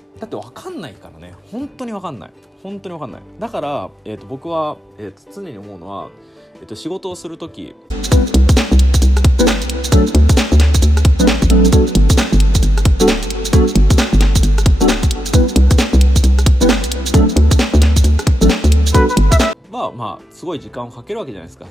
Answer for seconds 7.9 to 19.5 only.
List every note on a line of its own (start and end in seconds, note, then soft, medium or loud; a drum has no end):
7.90 8.10 G1 medium
8.04 closed hi-hat soft
8.04 shaker medium
8.12 8.21 G3 medium
8.12 8.21 B3 medium
8.12 8.21 C4 medium
8.12 8.21 E4 medium
8.12 8.21 B4 medium
8.12 kick loud
8.12 closed hi-hat medium
8.12 shaker medium
8.27 shaker soft
8.34 8.47 C2 loud
8.34 closed hi-hat loud
8.49 kick loud
8.49 closed hi-hat medium
8.49 shaker medium
8.57 snare loud
8.57 shaker medium
8.72 9.01 C2 loud
8.72 shaker soft
8.79 closed hi-hat medium
8.94 kick medium
8.94 closed hi-hat medium
8.94 shaker medium
9.02 9.40 C2 medium
9.02 closed hi-hat medium
9.02 shaker medium
9.17 cross-stick medium
9.17 closed hi-hat soft
9.17 shaker soft
9.24 kick loud
9.24 closed hi-hat loud
9.39 9.63 G1 loud
9.39 9.44 G3 medium
9.39 9.44 B3 medium
9.39 9.44 C4 medium
9.39 9.44 E4 medium
9.39 9.44 B4 loud
9.39 shaker medium
9.47 snare loud
9.47 shaker medium
9.62 9.91 C2 medium
9.62 closed hi-hat medium
9.62 shaker soft
9.70 closed hi-hat medium
9.84 closed hi-hat soft
9.84 shaker medium
9.92 10.02 F#3 loud
9.92 10.02 A3 medium
9.92 10.02 C4 medium
9.92 10.02 D4 medium
9.92 10.02 A4 loud
9.92 kick loud
9.92 closed hi-hat medium
9.92 shaker medium
10.07 shaker soft
10.15 10.28 D2 loud
10.15 closed hi-hat loud
10.29 kick loud
10.29 closed hi-hat medium
10.29 shaker medium
10.37 snare loud
10.37 shaker medium
10.52 10.81 D2 loud
10.52 shaker soft
10.60 snare medium
10.60 closed hi-hat medium
10.74 kick medium
10.74 closed hi-hat medium
10.74 shaker medium
10.82 11.21 D2 medium
10.82 closed hi-hat medium
10.82 shaker medium
10.97 cross-stick medium
10.97 closed hi-hat soft
10.97 shaker soft
11.05 kick loud
11.05 closed hi-hat loud
11.20 11.39 A1 loud
11.20 11.25 F#3 medium
11.20 11.25 A3 medium
11.20 11.25 C4 medium
11.20 11.25 D4 medium
11.20 11.25 B4 medium
11.20 shaker medium
11.27 snare loud
11.27 shaker medium
11.42 11.71 A1 medium
11.42 kick medium
11.42 closed hi-hat soft
11.42 shaker soft
11.50 11.65 F#3 medium
11.50 11.65 A3 medium
11.50 11.65 C4 medium
11.50 11.65 D4 medium
11.50 11.65 A4 medium
11.50 closed hi-hat medium
11.65 closed hi-hat soft
11.65 shaker medium
11.73 11.82 G3 medium
11.73 11.82 B3 medium
11.73 11.82 D4 medium
11.73 11.82 F#4 medium
11.73 11.82 A4 medium
11.73 kick loud
11.73 closed hi-hat medium
11.73 shaker medium
11.87 shaker soft
11.95 12.08 G1 loud
11.95 closed hi-hat loud
12.10 kick loud
12.10 closed hi-hat medium
12.10 shaker medium
12.18 snare loud
12.18 shaker medium
12.32 12.61 G1 loud
12.32 shaker soft
12.40 closed hi-hat medium
12.55 kick medium
12.55 closed hi-hat medium
12.55 shaker medium
12.63 13.02 G1 medium
12.63 closed hi-hat medium
12.63 shaker medium
12.78 cross-stick medium
12.78 closed hi-hat soft
12.78 shaker soft
12.85 kick loud
12.85 closed hi-hat loud
13.00 13.24 D1 loud
13.00 13.05 G3 medium
13.00 13.05 B3 medium
13.00 13.05 D4 medium
13.00 13.05 F#4 medium
13.00 13.05 A4 loud
13.00 shaker medium
13.08 snare loud
13.08 shaker medium
13.23 13.52 G1 medium
13.23 closed hi-hat medium
13.23 shaker soft
13.30 closed hi-hat medium
13.45 closed hi-hat soft
13.45 shaker medium
13.53 13.63 G3 medium
13.53 13.63 B3 medium
13.53 13.63 D4 medium
13.53 13.63 F#4 medium
13.53 13.63 A4 loud
13.53 kick loud
13.53 closed hi-hat medium
13.53 shaker medium
13.68 shaker soft
13.75 13.89 G1 loud
13.75 closed hi-hat loud
13.90 kick loud
13.90 closed hi-hat medium
13.90 shaker medium
13.98 snare loud
13.98 shaker medium
14.13 14.42 G1 loud
14.13 shaker soft
14.21 snare medium
14.21 closed hi-hat medium
14.35 kick medium
14.35 closed hi-hat medium
14.35 shaker medium
14.43 14.82 G1 medium
14.43 closed hi-hat medium
14.43 shaker medium
14.58 cross-stick medium
14.58 closed hi-hat soft
14.58 shaker soft
14.66 kick loud
14.66 closed hi-hat loud
14.80 15.05 D1 loud
14.80 14.86 G3 medium
14.80 14.86 B3 medium
14.80 14.86 D4 medium
14.80 14.86 F#4 medium
14.80 14.86 A4 loud
14.80 shaker medium
14.88 snare loud
14.88 shaker medium
15.03 15.32 G1 medium
15.03 kick medium
15.03 closed hi-hat medium
15.03 shaker soft
15.11 closed hi-hat loud
15.26 closed hi-hat soft
15.26 shaker medium
15.34 15.43 G3 medium
15.34 15.43 B3 medium
15.34 15.43 C4 medium
15.34 15.43 E4 medium
15.34 15.43 B4 medium
15.34 kick loud
15.34 closed hi-hat medium
15.34 shaker medium
15.48 shaker soft
15.56 15.69 C2 loud
15.56 closed hi-hat loud
15.71 kick loud
15.71 closed hi-hat medium
15.71 shaker medium
15.79 snare loud
15.79 shaker medium
15.93 16.22 C2 loud
15.93 shaker soft
16.01 closed hi-hat medium
16.16 kick medium
16.16 closed hi-hat medium
16.16 shaker medium
16.24 16.62 C2 medium
16.24 closed hi-hat medium
16.24 shaker medium
16.39 cross-stick medium
16.39 closed hi-hat soft
16.39 shaker soft
16.46 kick loud
16.46 closed hi-hat loud
16.61 16.85 G1 loud
16.61 16.66 G3 medium
16.61 16.66 B3 medium
16.61 16.66 C4 medium
16.61 16.66 E4 medium
16.61 16.66 B4 loud
16.61 shaker medium
16.69 snare loud
16.69 shaker medium
16.83 17.12 C2 medium
16.83 closed hi-hat medium
16.83 shaker soft
16.92 closed hi-hat loud
17.06 closed hi-hat soft
17.06 shaker medium
17.14 17.24 F#3 medium
17.14 17.24 A3 medium
17.14 17.24 C4 medium
17.14 17.24 D4 medium
17.14 17.24 A4 loud
17.14 kick loud
17.14 closed hi-hat medium
17.14 shaker medium
17.29 shaker soft
17.36 17.50 D2 loud
17.36 closed hi-hat loud
17.51 kick loud
17.51 closed hi-hat medium
17.51 shaker medium
17.59 snare loud
17.59 shaker medium
17.74 18.03 D2 loud
17.74 shaker soft
17.82 snare medium
17.82 closed hi-hat loud
17.96 kick medium
17.96 cross-stick soft
17.96 closed hi-hat medium
17.96 shaker medium
18.04 18.17 D2 medium
18.04 closed hi-hat medium
18.04 shaker medium
18.19 cross-stick medium
18.19 closed hi-hat soft
18.19 shaker soft
18.27 kick loud
18.27 closed hi-hat loud
18.41 18.48 A1 medium
18.41 18.47 F#3 medium
18.41 18.47 A3 medium
18.41 18.47 C4 medium
18.41 18.47 D4 medium
18.41 18.47 A4 medium
18.41 shaker medium
18.49 snare loud
18.49 shaker medium
18.64 18.93 D2 medium
18.64 closed hi-hat medium
18.64 shaker soft
18.72 closed hi-hat loud
18.87 closed hi-hat soft
18.87 shaker medium
18.94 19.04 G3 medium
18.94 19.04 B3 medium
18.94 19.04 D4 medium
18.94 19.04 F#4 medium
18.94 19.04 A4 medium
18.94 19.04 B4 medium
18.94 kick loud
18.94 closed hi-hat medium
18.94 shaker medium
19.09 19.14 B4 medium
19.09 shaker soft
19.17 19.30 G1 loud
19.17 closed hi-hat loud
19.31 19.37 E5 medium
19.31 kick loud
19.31 closed hi-hat medium
19.31 shaker medium
19.39 19.49 E5 medium
19.39 snare loud
19.39 shaker medium